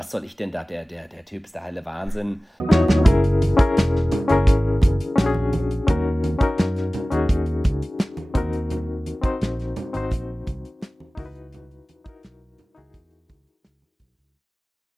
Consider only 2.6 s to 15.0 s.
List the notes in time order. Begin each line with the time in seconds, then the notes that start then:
Already playing: F#3 B3 F#4 D#5
2.69 E2 D#4 E4 F#4 C#5, snare, high conga
2.88 D#2, snare, low conga
3.04 F#1 C#4 E4 G#4, kick, closed hi-hat, muted conga, low conga
3.08 A#4
3.24 closed hi-hat
3.42 closed hi-hat, high conga
3.57 C#4 E4 G#4 A#4, muted fingered electric bass stroke, kick, closed hi-hat
3.77 E1, snare, closed hi-hat, muted conga
3.96 snare
4.12 closed hi-hat, low conga
4.28 F#1 C#4 E4 G#4 A#4, closed hi-hat, high conga
4.47 G#1, kick, closed hi-hat
4.82 F#1, kick, closed hi-hat, muted conga, high conga
5.00 closed hi-hat
5.16 A#1 C#4 D4 F#4 G4, snare, closed hi-hat
5.26 G#4
5.34 high conga
5.53 closed hi-hat, muted conga, high conga
5.71 closed hi-hat
5.87 D#2 C#4 D#4 F#4 A#4, kick, closed hi-hat, low conga
6.24 closed hi-hat, muted conga, high conga
6.39 C#4 D#4 F#4, muted fingered electric bass stroke, kick, closed hi-hat
6.43 A#4
6.58 F#2, snare, closed hi-hat, muted conga
6.76 snare, closed hi-hat
6.93 closed hi-hat, low conga
7.10 D#2 C#4 D#4 F#4 G#4, closed hi-hat, high conga
7.29 D#2, kick, closed hi-hat
7.46 closed hi-hat
7.64 C#2, kick, closed hi-hat, high conga
7.82 closed hi-hat
7.99 snare, closed hi-hat, muted conga
8.17 closed hi-hat, high conga
8.34 D#2 C4 D#4 F#4 A#4, kick, closed hi-hat, muted conga, high conga
8.53 closed hi-hat
8.70 closed hi-hat, muted conga, low conga
9.06 closed hi-hat, high conga
9.22 C4 D#4 F#4 C5, muted fingered electric bass stroke, kick, closed hi-hat
9.42 A#1, snare, closed hi-hat
9.60 snare, closed hi-hat
9.76 closed hi-hat, muted conga, low conga
9.93 G#1 C4 D#4 F#4 C5, closed hi-hat, high conga
10.11 A#1, kick, closed hi-hat, muted conga
10.47 C2, kick, closed hi-hat, high conga
10.65 closed hi-hat
10.82 snare, closed hi-hat, muted conga
11.00 high conga
11.15 C#2 D#4 E4 F#4, kick, open hi-hat, muted conga, high conga
11.19 A#4
11.26 B4
11.35 closed hi-hat
11.53 closed hi-hat, muted conga, low conga
11.71 closed hi-hat
11.89 closed hi-hat, high conga
12.04 D#4 E4 F#4, muted fingered electric bass stroke, kick, closed hi-hat
12.09 A#4
12.23 B1, snare, closed hi-hat, muted conga
12.58 closed hi-hat, muted conga, low conga
12.75 C#2 D#4 E4 F#4 G#4, closed hi-hat, high conga
12.93 E2, kick, closed hi-hat, muted conga
13.11 closed hi-hat
13.29 C#2, kick, closed hi-hat, high conga
13.47 closed hi-hat
13.63 C#2, snare, closed hi-hat, muted conga
13.82 closed hi-hat, high conga
14.00 B1, kick, closed hi-hat, high conga
14.18 C#2, closed hi-hat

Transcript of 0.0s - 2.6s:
was soll ich denn da? Der, der, der Typ ist der heile Wahnsinn.